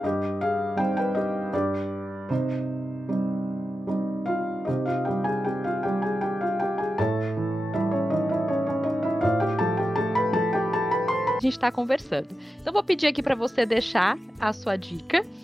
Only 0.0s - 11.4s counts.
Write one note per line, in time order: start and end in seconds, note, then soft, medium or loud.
0.03 1.49 G2 medium
0.03 0.40 G4 medium
0.03 0.42 D#5 medium
0.41 0.76 G#4 medium
0.41 0.79 F5 medium
0.76 1.50 G3 soft
0.76 1.50 C4 soft
0.76 1.51 D#4 soft
0.76 0.96 C5 medium
0.76 0.95 G5 medium
0.97 1.15 B4 medium
0.97 1.16 G5 medium
1.15 1.51 G4 medium
1.15 1.50 D#5 medium
1.53 2.28 G2 medium
1.53 2.28 G4 medium
1.53 2.33 D5 medium
2.29 4.64 C3 medium
2.29 3.08 D#4 medium
2.29 4.23 C5 medium
3.09 3.85 G3 soft
3.09 3.86 C4 soft
3.09 3.86 D#4 soft
3.87 4.66 G3 soft
3.87 4.66 C4 soft
3.87 4.65 D#4 soft
4.26 4.65 F4 medium
4.26 4.68 F5 medium
4.65 6.95 C3 medium
4.65 4.86 D#4 soft
4.65 4.86 G4 soft
4.65 4.86 C5 soft
4.65 4.87 D#5 medium
4.86 5.06 F4 soft
4.86 5.07 F5 medium
5.05 5.84 G3 soft
5.05 5.25 G4 soft
5.05 5.26 G5 medium
5.24 5.45 G#4 soft
5.24 5.46 G#5 medium
5.45 6.95 C4 soft
5.45 5.64 G4 medium
5.45 5.65 G5 medium
5.64 5.84 F4 soft
5.64 5.85 F5 medium
5.83 6.96 G3 soft
5.83 6.03 G4 soft
5.83 6.04 G5 medium
6.02 6.22 G#4 soft
6.02 6.21 G#5 medium
6.21 6.41 G4 medium
6.21 6.42 G5 medium
6.41 6.60 F4 soft
6.41 6.61 F5 medium
6.60 6.80 G4 medium
6.60 6.80 G5 medium
6.78 6.98 G#4 medium
6.78 6.99 G#5 medium
6.98 9.19 A2 medium
6.98 7.71 A4 medium
6.98 7.71 C#5 medium
6.98 7.71 E5 medium
6.98 7.76 A5 medium
7.37 8.09 E3 soft
7.74 9.20 G3 soft
7.74 7.92 E4 medium
7.74 7.93 E5 medium
7.91 8.11 C#4 medium
7.91 8.11 C#5 medium
8.10 9.20 E3 soft
8.10 8.29 D#4 medium
8.10 8.30 D#5 medium
8.29 8.48 E4 medium
8.29 8.49 E5 medium
8.48 8.67 C#4 medium
8.48 8.65 C#5 medium
8.67 8.86 C#4 medium
8.67 8.86 C#5 medium
8.84 9.03 D#4 medium
8.84 9.04 D#5 medium
9.03 9.22 E4 medium
9.03 9.23 E5 medium
9.21 11.39 A2 medium
9.21 9.41 F4 medium
9.21 9.41 C5 medium
9.21 9.41 D5 medium
9.21 9.42 F5 medium
9.40 9.59 G4 medium
9.40 9.58 G5 medium
9.59 10.31 F3 medium
9.59 9.78 A4 medium
9.59 9.79 A5 medium
9.77 9.97 G4 medium
9.77 9.97 G5 medium
9.96 11.39 A3 medium
9.96 10.15 A4 medium
9.96 10.16 A5 medium
10.15 10.34 B4 medium
10.15 10.35 B5 medium
10.33 11.39 F3 medium
10.33 10.52 A4 medium
10.33 10.51 A5 medium
10.53 10.71 G4 medium
10.53 10.72 G5 medium
10.73 10.90 A4 medium
10.73 10.91 A5 medium
10.91 11.09 B4 medium
10.91 11.10 B5 medium
11.08 11.27 C5 medium
11.08 11.26 C6 medium
11.27 11.39 B4 medium
11.27 11.39 B5 medium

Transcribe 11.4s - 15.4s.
gente está conversando. Então, vou pedir aqui para você deixar a sua dica